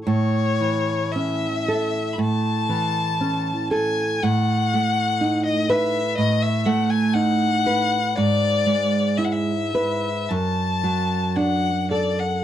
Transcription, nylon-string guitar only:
\new Staff \with { instrumentName = "Nylon-string guitar" } { \time 4/4 \key a \major \tempo 4 = 58 a,8 e8 cis'8 a'8 a,8 e8 cis'8 a'8 | a,8 a8 dis'8 b'8 a,8 a8 dis'8 b'8 | gis,8 gis8 e'8 b'8 fis,8 fis8 d'8 a'8 | }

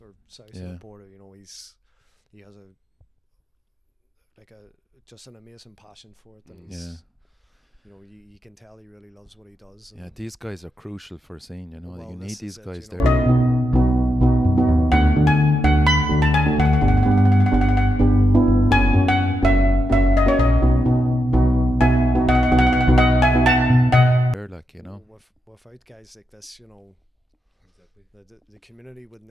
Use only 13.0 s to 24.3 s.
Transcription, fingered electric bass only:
\new Staff \with { instrumentName = "Fingered electric bass" } { \clef bass \time 4/4 \key b \mixolydian \tempo 4 = 127 b,,8 b,4 b,,4 b,,8 fis,8 dis,8 | d,8 d4 d,4 d,4 d,8 | g,,8 g,4 g,,4 g,,4 g,,8 | fis,,8 fis,4 fis,,4 fis,,4 ais,,8 |
b,,8 b,4 b,,4 b,,4 b,,8 | b,,8 r16 b,,4.~ b,,16 b,8 b,4 | }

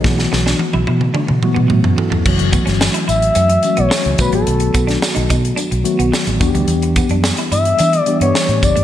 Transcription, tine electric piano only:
<<
  \new Staff \with { instrumentName = "Tine electric piano" } { \time 4/4 \key b \minor \tempo 4 = 108 <dis' gis'>16 r2. <cis' fis'>16 <e' a'>16 <cis' fis'>16~ | <cis' fis'>16 r2. r8. | r1 | r1 | }
  \new Staff \with { instrumentName = "Tine electric piano" } { \time 4/4 \key b \minor <e fis a b fis'>4. r4 <e fis a b fis'>4 r8 | <e fis a cis' fis'>4. r4 <e fis g a cis' fis'>4 <dis fis a b fis'>8~ | <dis fis a b fis'>4 r4. <dis fis a b fis'>4 <e g b d' fis' g'>8~ | <e g b d' fis' g'>4 r4. <e g b d' g'>4 r8 | }
>>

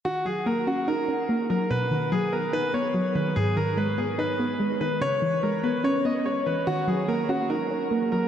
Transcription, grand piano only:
\new Staff \with { instrumentName = "Grand piano" } { \time 4/4 \key ees \phrygian \tempo 4 = 145 ges'8 aes'8 bes'8 ges'8 bes'4. bes'8 | b'4 aes'8 bes'8 b'8 des''4 b'8 | aes'8 bes'8 ces''8 aes'8 ces''4. ces''8 | des''4 bes'8 ces''8 des''8 ees''8 des''8 ces''8 |
ges'8 aes'8 bes'8 ges'8 bes'4. bes'8 | }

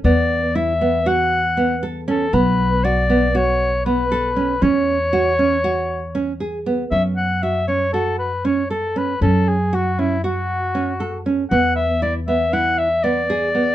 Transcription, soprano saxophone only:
\new Staff \with { instrumentName = "Soprano saxophone" } { \time 9/8 \key fis \minor \tempo 4. = 78 d''4 e''4 fis''4. r8 a'8 | b'4 d''4 cis''4 b'4. | cis''2.~ cis''8 r4 | e''8 fis''8 e''8 cis''8 a'8 b'8 cis''8 a'8 b'8 |
a'8 gis'8 fis'8 e'8 fis'2 r8 | fis''8 e''8 d''8 e''8 fis''8 e''8 d''4. | }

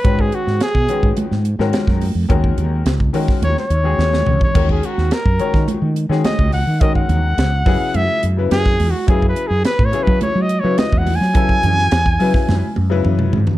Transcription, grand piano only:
\new Staff \with { instrumentName = "Grand piano" } { \time 4/4 \key fis \mixolydian \tempo 4 = 106 <dis gis cis' fis' b'>4 r8 <dis gis cis' fis' b'>8. r8 <dis gis cis' fis' ais'>8. r8 | <dis gis cis' fis' ais'>4 r8 <dis gis cis' fis' ais'>8. r8 <dis gis cis' fis' gis'>8. r8 | <dis gis cis' fis' ais'>4 r8 <dis gis cis' fis' cis''>8. r8 <dis gis cis' fis' gis'>8. r8 | <dis gis cis' fis' ais'>4 r8 <cis fis b e' gis'>4 r16 <cis fis b e' b'>8. r8 |
<cis fis b e' gis'>4 r8 <cis fis b e' gis'>8. r8 <cis fis b e' b'>8. r8 | <cis fis b e' a'>4 r8 <cis fis b e' b'>8. r8 <cis fis b e' b'>8. r8 | }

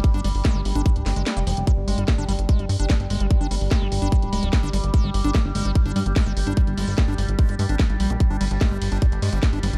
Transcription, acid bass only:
\new Staff \with { instrumentName = "Acid bass" } { \clef bass \time 4/4 \key c \minor \tempo 4 = 147 r16 d'16 g16 r16 aes16 g16 r16 d'16 g16 r16 aes16 aes16 r16 bes16 f16 r16 | g16 r16 aes16 g16 r16 d'16 g16 r16 aes16 g16 r16 d'16 g16 r16 aes16 g16 | r16 d'16 g16 r16 aes16 g16 r16 d'16 g16 r16 aes16 g16 r16 d'16 g16 r16 | aes16 g16 r16 d'16 g16 r16 aes16 g16 r16 d'16 g16 r16 aes16 g16 r16 d'16 |
g16 r16 aes16 g16 r16 d'16 g16 r16 aes16 g16 aes16 d'16 g16 r16 g16 g'16 | r16 d'16 g16 r16 aes16 g16 r16 d'16 g16 r16 aes16 g16 r16 d'16 g16 r16 | }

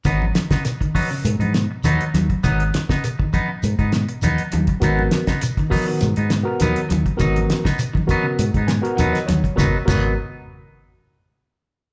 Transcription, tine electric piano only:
\new Staff \with { instrumentName = "Tine electric piano" } { \time 4/4 \key gis \minor \tempo 4 = 101 << { r1 | r1 | r1 | r2 r8 gis''8 fis''16 dis''16 cis''8 |
r1 | } \\ { r1 | r1 | <b fis' ais'>8. r8. <b fis' ais'>8 r8. <b fis' ais'>8 r8. | <b fis' ais'>8. r8. <b fis' ais'>8 r8. <b fis' ais'>8 r8. |
<b fis' ais'>16 r16 <b fis' ais'>8 r2. | } >> }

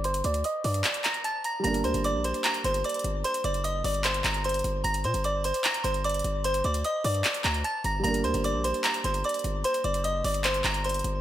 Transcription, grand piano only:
\new Staff \with { instrumentName = "Grand piano" } { \time 4/4 \key g \minor \tempo 4 = 150 r1 | <g bes d' bes'>1 | r1 | r1 |
r1 | <g bes d' bes'>1~ | <g bes d' bes'>1 | }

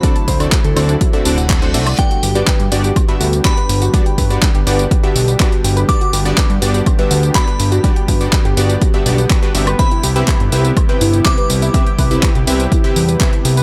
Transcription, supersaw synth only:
\new Staff \with { instrumentName = "Supersaw synth" } { \time 4/4 \key g \major \tempo 4 = 123 <d c' d' fis' a' d''>16 r8 <d c' d' fis' a' d''>16 r8 <d c' d' fis' a' d''>16 r8 <d c' d' fis' a' e''>16 <d c' d' fis' a' d''>16 r8 <d c' d' fis' a' c''>16 <c' d' fis' a' e''>16 r16 | <g, b d' fis' g' d''>16 r8 <g, b d' fis' g' d''>16 r8 <g, b d' fis' g' d''>16 r8 <g, b d' fis' g' e''>16 r8 <g, b d' fis' g' d''>16 r8. | <g, b d' fis' g' d''>16 r8 <g, b d' fis' g' d''>16 r8 <g, b d' fis' g' d''>16 r8 <g, b d' fis' g' e''>16 r8 <g, b d' fis' g' d''>16 r8. | <g, b d' fis' g' d''>16 r8 <g, b d' fis' g' d''>16 r8 <g, b d' fis' g' d''>16 r8 <g, b d' fis' g' e''>16 r8 <g, b d' fis' g' d''>16 r8. |
<g, b d' fis' g' d''>16 r8 <g, b d' fis' g' d''>16 r8 <g, b d' fis' g' d''>16 r8 <g, b d' fis' g' e''>16 <g, b d' fis' g' d''>16 r8 <g, b d' fis' g' b'>16 <c b d' fis' g' e''>16 r16 | <c c' e' g' b' e''>16 r8 <c c' e' g' b' e''>16 r8 <c c' e' g' b' e''>16 r8 <c c' e' g' b' g''>16 r8 <c c' e' g' b' e''>16 r8. | <c c' e' g' b' e''>16 r8 <c c' e' g' b' e''>16 r8 <c c' e' g' b' e''>16 r8 <c c' e' g' b' g''>16 r8 <c c' e' g' b' e''>16 r8. | }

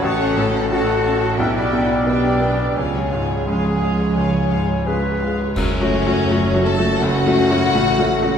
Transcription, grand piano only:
\new Staff \with { instrumentName = "Grand piano" } { \time 4/4 \key fis \minor \tempo 4 = 86 a,,8 a,8 <cis' fis' a'>8 cis'8 b,,8 b,8 <b d' g'>8 b8 | cis,8 gis,8 <gis cis' gis'>8 gis8 cis,8 gis,8 <gis cis' gis'>8 gis8 | \tuplet 3/2 { fis,8 <a cis' fis'>8 <a cis' fis'>8 <a cis' fis'>8 <a cis' fis'>8 <a cis' fis'>8 cis,8 <a cis' fis'>8 <a cis' fis'>8 <a cis' fis'>8 <a cis' fis'>8 <a cis' fis'>8 } | }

